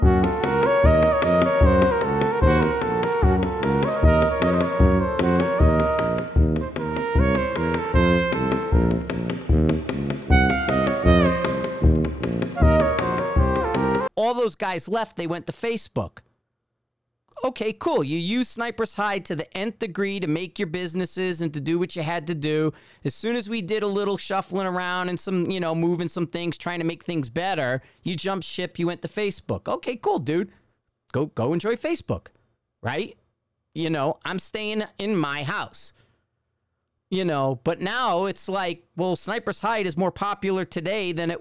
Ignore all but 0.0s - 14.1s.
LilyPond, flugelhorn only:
\new Staff \with { instrumentName = "Flugelhorn" } { \time 2/4 \tempo 4 = 153 ges'8 a'8 bes'8 des''8 | \tuplet 3/2 { ees''4 des''8 } ees''8 des''8 | \tuplet 3/2 { c''4 bes'8 a'4 bes'8 } | c''8 bes'8 a'8 bes'8 |
ges'16. bes'32 a'8 bes'8 des''32 ees''32 des''16 | \tuplet 3/2 { ees''4 des''8 } ees''32 des''32 ees''16 des''8~ | des''8 c''8 c''8 des''8 | ees''4. r8 |
r2 | r2 | r2 | r2 |
r2 | r2 | r2 | r4. r16. f''32 |
ees''8 des''8 c''8 des''8 | \tuplet 3/2 { c''4 a'8 bes'4 c''8 } | }